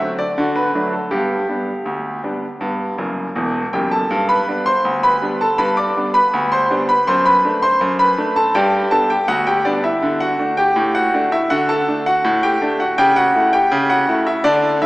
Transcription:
Already playing: E5
0.01 F#3 A3 C4
0.19 D5
0.38 D3 F#4
0.56 B4
0.74 F#3 A3 D4
0.93 A4
1.11 G2 B3 G4
1.48 G3 B3 D4
1.86 D2
2.23 G3 B3 D4
2.61 G2 B3
2.98 F#1 F#2
3.36 E1 E2
3.73 F#1 F#2 G4 G5
3.91 A4 A5
4.11 G2
4.29 B4 B5
4.48 G3 B3 D4
4.66 C5 C6
4.85 D2
5.03 B4 B5
5.22 G3 B3 D4
5.41 A4 A5
5.58 G2 B4 B5
5.77 D5 D6
5.96 G3 B3 D4
6.14 B4 B5
6.33 D2
6.52 C5 C6
6.70 G3 B3 D4
6.89 B4 B5
7.07 F#2 C5 C6
7.25 B4 B5
7.44 A3 D4
7.62 C5 C6
7.81 F#2
7.99 B4 B5
8.18 A3 D4
8.36 A4 A5
8.55 G2 G4 D5 G5
8.91 G3 B3 D4 A4 A5
9.10 G4 G5
9.28 D2 F#4 F#5
9.47 G4 G5
9.65 G3 B3 D4 D5
9.84 E4 E5
10.02 D3
10.20 F#4 F#5
10.39 A3 D4
10.57 G4 G5
10.76 A2
10.95 F#4 F#5
11.14 A3 D4
11.32 E4 E5
11.50 D3 F#4 F#5
11.69 A4 A5
11.88 A3 D4
12.06 F#4 F#5
12.24 A2
12.43 G4 G5
12.62 A3 D4
12.80 F#4 F#5
12.98 C#3 G4 G5
13.16 F#4 F#5
13.35 A3 E4
13.53 G4 G5
13.72 C#3
13.90 F#4 F#5
14.09 A3 E4
14.27 E4 E5
14.44 D3 D4 A4 D5
14.82 F#3 E5

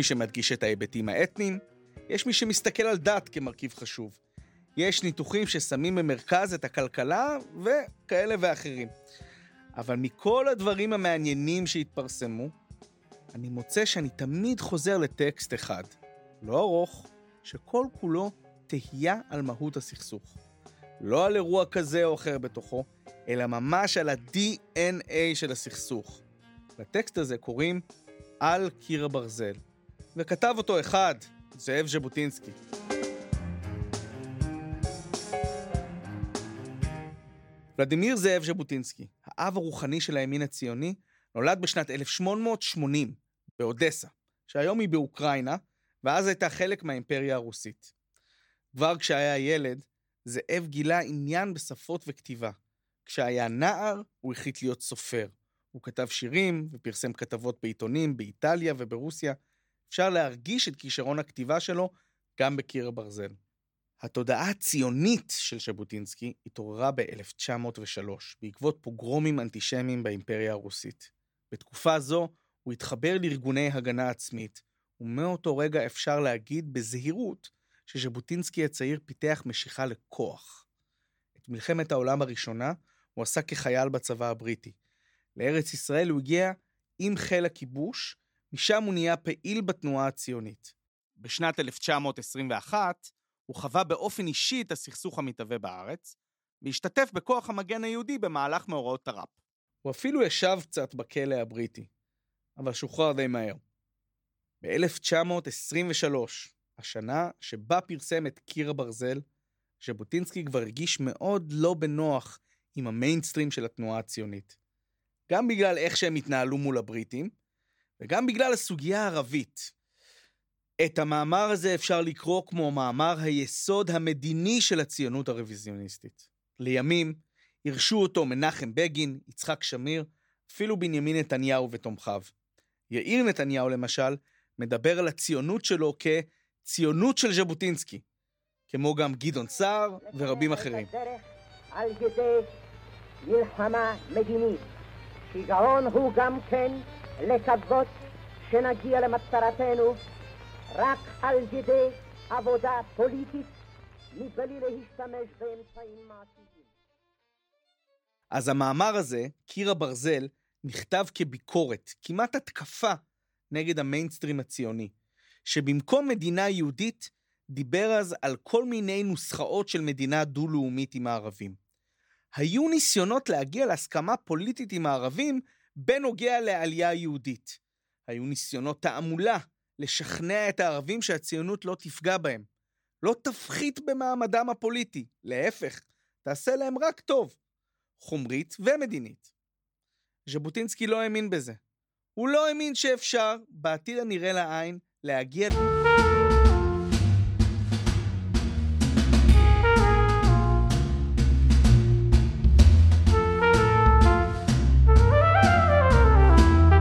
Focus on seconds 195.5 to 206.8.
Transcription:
195.50 D2 A4, brush sweep, kick, snare
195.84 A#4
195.97 E2, kick, snare, hi-hat pedal
196.02 A4
196.13 D2
196.30 C2, snare
196.45 F2, brush sweep, kick, snare
196.50 F4
196.91 G2, kick, snare, hi-hat pedal
197.25 muted upright bass stroke
197.39 G#2, brush sweep, kick, snare
197.72 snare
197.86 F#2, kick, snare, hi-hat pedal
198.34 D#2, brush sweep, kick, snare
198.81 C2, snare, hi-hat pedal
198.97 snare
199.13 snare
199.28 G1, brush sweep, kick, snare, crash
199.34 G#4
199.63 A#4
199.75 A1, kick, snare, hi-hat pedal
199.80 G#4
200.08 snare
200.22 A#1, brush sweep, kick, snare
200.28 F4
200.70 C#2, kick, snare, hi-hat pedal
201.17 C2, brush sweep, kick, snare
201.50 snare
201.64 A#1, kick, snare, hi-hat pedal
202.12 D2, brush sweep, kick, snare
202.44 kick
202.58 E2, snare, hi-hat pedal
202.91 snare
203.06 F2, brush sweep, kick, snare
203.12 A4
203.41 A#4
203.53 A2, kick, snare, hi-hat pedal
203.57 A4
203.86 kick
204.01 F2, brush sweep, snare
204.05 F4
204.34 muted upright bass stroke
204.47 C2, kick, snare, hi-hat pedal
204.88 A4
204.95 G2, brush sweep, kick, snare
205.00 A#4
205.11 D5
205.22 E5
205.35 G5
205.42 F2, kick, snare, hi-hat pedal
205.47 F5
205.59 E5
205.68 D5
205.81 C5
205.90 C2 A#4, brush sweep, kick, snare
206.04 A4
206.16 G4
206.30 E4
206.37 E2, kick, snare, hi-hat pedal
206.71 G4

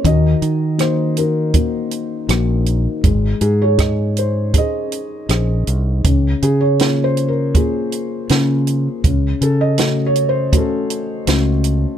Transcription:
0.05 D#2 D#3 F#4 A#4 D#5, kick, closed hi-hat
0.42 D#3, closed hi-hat
0.78 A#3 D#4 F#4 C5, cross-stick, closed hi-hat
1.17 D#4 F#4 A#4, closed hi-hat
1.54 A#3 D#4 F#4, kick, closed hi-hat
1.91 closed hi-hat
2.28 A#1 A#3 D#4 F#4, cross-stick, closed hi-hat
2.66 closed hi-hat
3.03 G#1 G#3, kick, closed hi-hat
3.41 G#2 G#4, closed hi-hat
3.62 G#4 C#5
3.78 D#4 G#4 D#5, kick, cross-stick, closed hi-hat
4.17 C5, closed hi-hat
4.54 D#4 G#4 C5, kick, closed hi-hat
4.58 G#4 C5 D#5
4.92 closed hi-hat
5.29 A#1 D#4 G#4 C5, cross-stick, closed hi-hat
5.67 C2, closed hi-hat
6.04 C#2 C#3, kick, closed hi-hat
6.42 C#3 G#4, closed hi-hat
6.61 C#5
6.79 A#3 C#4 F4, snare, closed hi-hat
7.04 C5
7.17 closed hi-hat
7.28 A#4
7.55 A#3 C#4 F4 G#4, kick, closed hi-hat
7.60 F4
7.92 closed hi-hat
8.29 C#3 A#3 C#4 F4, snare, closed hi-hat
8.67 closed hi-hat
9.04 C#2 C#3, kick, closed hi-hat
9.41 C#3 A4, closed hi-hat
9.61 D#5
9.78 A3 C#4 F#4, snare, closed hi-hat
10.06 C#5
10.16 closed hi-hat
10.29 C5
10.52 A3 C#4 F#4, kick, closed hi-hat
10.57 C#4 F#4 A4
10.90 closed hi-hat
11.27 C#2 A3 C#4 F#4, snare, closed hi-hat
11.64 closed hi-hat

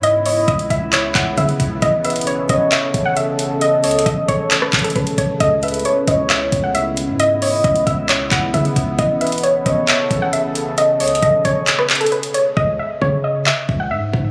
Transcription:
Already playing: G#2 C#3 B3 E4
0.03 D#5, closed hi-hat
0.26 C#5 D#5, open hi-hat
0.48 C#2 D#5, kick, closed hi-hat
0.59 closed hi-hat
0.70 C#2 E5, kick, closed hi-hat
0.93 C#5, clap, closed hi-hat
1.15 C#2 F#5, kick, clap, closed hi-hat
1.37 C#3 E5, kick, closed hi-hat
1.49 closed hi-hat
1.60 C#2, kick, closed hi-hat
1.82 A1 A4 D#5, kick, closed hi-hat
2.05 B4 E5, closed hi-hat
2.10 closed hi-hat
2.16 closed hi-hat
2.21 closed hi-hat
2.27 C#5, closed hi-hat
2.49 A1 C#5 D#5, kick, closed hi-hat
2.72 E5, clap, closed hi-hat
2.94 A1, kick, closed hi-hat
3.05 F#5
3.17 E5, closed hi-hat
3.39 closed hi-hat
3.61 A3 D#5, closed hi-hat
3.84 C#2 C#5 D#5, closed hi-hat, open hi-hat
3.91 closed hi-hat
3.99 closed hi-hat
4.06 A1 D#5, kick, closed hi-hat
4.28 A1 C#5, kick, closed hi-hat
4.51 clap, closed hi-hat
4.62 G#1 B4, cross-stick
4.73 A1, kick, clap, closed hi-hat
4.79 closed hi-hat
4.84 A4, closed hi-hat
4.90 closed hi-hat
4.96 A1 B4, kick, closed hi-hat
5.07 closed hi-hat
5.18 A1 C#5, kick, closed hi-hat
5.40 C#2 B3 E4 D#5, kick, closed hi-hat
5.63 B4 E5, closed hi-hat
5.68 closed hi-hat
5.74 closed hi-hat
5.79 closed hi-hat
5.85 C#5, closed hi-hat
6.08 C#2 C#5 D#5, kick, closed hi-hat
6.30 E5, clap, closed hi-hat
6.52 C#2, kick, closed hi-hat
6.64 F#5
6.75 E5, closed hi-hat
6.97 closed hi-hat
7.08 G#2
7.20 D#5, closed hi-hat
7.42 C#5 D#5, open hi-hat
7.64 C#2 D#5, kick, closed hi-hat
7.76 closed hi-hat
7.87 C#2 E5, kick, closed hi-hat
8.09 C#5, clap, closed hi-hat
8.31 C#2 F#5, kick, clap, closed hi-hat
8.54 C#3 E5, kick, closed hi-hat
8.65 closed hi-hat
8.76 C#2, kick, closed hi-hat
8.99 A1 C#3 A4 D#5, kick, closed hi-hat
9.21 B4 E5, closed hi-hat
9.27 closed hi-hat
9.32 closed hi-hat
9.38 closed hi-hat
9.43 C#5, closed hi-hat
9.65 A1 C#5 D#5, kick, closed hi-hat
9.88 E5, clap, closed hi-hat
10.11 A1, kick, closed hi-hat
10.22 F#5
10.33 E5, closed hi-hat
10.55 closed hi-hat
10.78 G#4 D#5, closed hi-hat
11.00 C#2 C#5 D#5, closed hi-hat, open hi-hat
11.08 closed hi-hat
11.15 closed hi-hat
11.22 A1 D#5, kick, closed hi-hat
11.45 A1 C#5, kick, closed hi-hat
11.67 clap, closed hi-hat
11.79 B4, cross-stick
11.90 clap, closed hi-hat
11.95 closed hi-hat
12.01 A4, closed hi-hat
12.06 closed hi-hat
12.12 B4, closed hi-hat
12.23 closed hi-hat
12.34 C#5, closed hi-hat
12.57 C#2 D#5, kick
12.79 E5
13.01 C#3 C#5, kick
13.24 D#5
13.46 E5, clap
13.69 C#2, kick
13.80 F#5
13.91 G#2 E5
14.13 G#2, kick

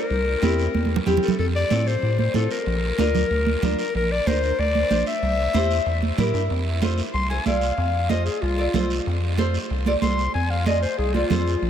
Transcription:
Already playing: A#4
0.10 C2, long guiro
0.42 E2 C4 E4 G4, high conga, short guiro
0.59 short guiro
0.75 E2, high conga, long guiro
0.85 high conga
0.96 low conga
1.06 E2 C4 E4 G4, low conga, short guiro
1.17 low conga
1.23 A4, short guiro
1.28 low conga
1.39 F2 A4, long guiro
1.55 D5
1.70 A2 C4 F4 A4, high conga, short guiro
1.87 C5, short guiro
2.02 A2, long guiro
2.19 C5, high conga
2.34 A2 C4 F4 A4, high conga, short guiro
2.51 A#4, short guiro
2.66 A#1, long guiro
2.98 D2 D4 F4 A#4, high conga, short guiro
3.15 low conga, short guiro
3.31 D2, long guiro
3.46 high conga
3.62 D2 D4 F4 A#4, high conga, low conga, short guiro
3.79 A#4, short guiro
3.95 A#1 A#4, long guiro
4.12 D5
4.27 D2 D4 F4 A#4 C5, high conga, short guiro
4.43 short guiro
4.59 D2 D5, long guiro
4.75 high conga
4.90 A#1 D4 F4 C5, high conga, short guiro
5.06 E5, short guiro
5.22 C2, long guiro
5.54 E2 E4 G4 C5, high conga, short guiro
5.71 short guiro
5.86 E2, long guiro
6.03 high conga
6.18 A2 E4 G4 A#4, high conga, low conga, short guiro
6.34 G2, short guiro
6.50 F2, long guiro
6.81 F4 A4 C5, high conga, short guiro
6.98 short guiro
7.14 C2 C6, long guiro
7.30 F4 A4 C5 G#5
7.46 C2 F4 A4 D5 F5, high conga, short guiro
7.61 short guiro
7.78 F2, long guiro
8.09 F4 A4 C5 D#5, high conga, short guiro
8.26 G#4, short guiro
8.42 C2 F4, long guiro
8.58 F4 A4 D5
8.74 C2 F4 A4 C5, high conga, low conga, short guiro
8.90 short guiro
9.06 F2, long guiro
9.38 F4 A4 C5, high conga, short guiro
9.54 short guiro
9.70 C2, long guiro
9.86 F4 A4 D5, high conga
10.02 C2 F4 A4 C5 C6, high conga, short guiro
10.18 short guiro
10.34 F2 G#5, long guiro
10.50 F5
10.66 F4 A4 D5 D#5, high conga, short guiro
10.82 C5, short guiro
10.98 C2 G#4, long guiro
11.14 F4 A4 D5, high conga
11.30 F2 F4 A4 C5, high conga, low conga, short guiro
11.47 short guiro
11.62 A#1, long guiro

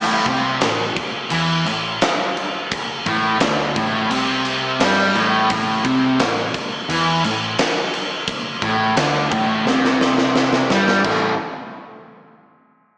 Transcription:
Already playing: A1 A2
0.25 C2 C3, kick, crash
0.61 A1 A2, snare, crash
0.96 kick, crash
1.30 E2 E3, crash
1.66 A1 A2, crash
2.01 snare, crash
2.37 crash
2.71 kick, crash
3.06 A1 A2, kick, crash
3.39 D2 D3, snare, crash
3.76 A1 A2, kick, crash
4.10 C2 C3, crash
4.45 crash
4.79 G2 G3, snare, crash
5.15 A1 A2, crash
5.50 A1 A2, kick, crash
5.84 C2 C3, kick, crash
6.19 A1 A2, snare, crash
6.54 kick, crash
6.89 E2 E3, crash
7.24 A1 A2, crash
7.59 snare, crash
7.94 crash
8.27 kick, crash
8.62 A1 A2, kick, crash
8.97 D2 D3, snare, crash
9.32 A1 A2, kick, crash
9.65 C2 C3, snare
9.85 snare
10.01 snare
10.18 snare
10.36 snare
10.53 snare
10.70 G2 G3, snare
10.88 snare
11.04 A1 A2 E3 A3 C4 E4 A4, kick, crash

